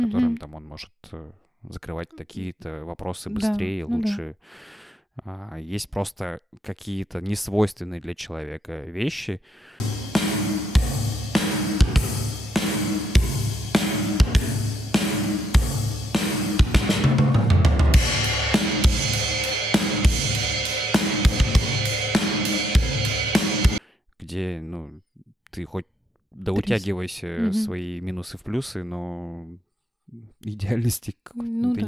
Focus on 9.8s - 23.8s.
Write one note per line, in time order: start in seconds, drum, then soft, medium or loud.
10.15 snare loud
10.15 open hi-hat medium
10.75 kick loud
10.75 open hi-hat medium
11.35 snare medium
11.35 open hi-hat soft
11.81 kick medium
11.96 kick medium
11.96 open hi-hat medium
12.56 snare loud
12.56 open hi-hat soft
13.15 kick loud
13.15 open hi-hat medium
13.75 snare loud
13.75 open hi-hat soft
14.20 kick medium
14.35 kick medium
14.35 open hi-hat soft
14.94 snare loud
14.94 open hi-hat soft
15.54 kick loud
15.54 open hi-hat soft
16.15 snare medium
16.15 open hi-hat medium
16.59 kick medium
16.74 kick medium
16.74 snare medium
16.89 snare medium
17.04 high tom medium
17.18 high tom medium
17.34 mid tom medium
17.50 mid tom medium
17.65 floor tom loud
17.79 floor tom medium
17.94 kick loud
17.94 crash loud
17.94 crash medium
18.24 crash medium
18.54 snare loud
18.54 crash medium
18.84 kick loud
18.84 crash loud
19.13 crash medium
19.44 crash medium
19.74 snare loud
19.74 crash medium
20.05 kick loud
20.05 crash loud
20.35 crash medium
20.65 crash medium
20.94 snare loud
20.94 crash medium
21.25 kick loud
21.25 crash medium
21.40 kick medium
21.55 kick medium
21.55 crash medium
21.85 crash medium
22.15 snare loud
22.15 crash medium
22.45 crash medium
22.75 kick loud
22.75 crash medium
23.05 crash medium
23.35 snare loud
23.35 crash medium
23.64 kick loud
23.64 crash medium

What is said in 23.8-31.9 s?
где, ну, ты хоть да утягивайся Мгм. свои минусы в плюсы, но идеальности Ну ты да.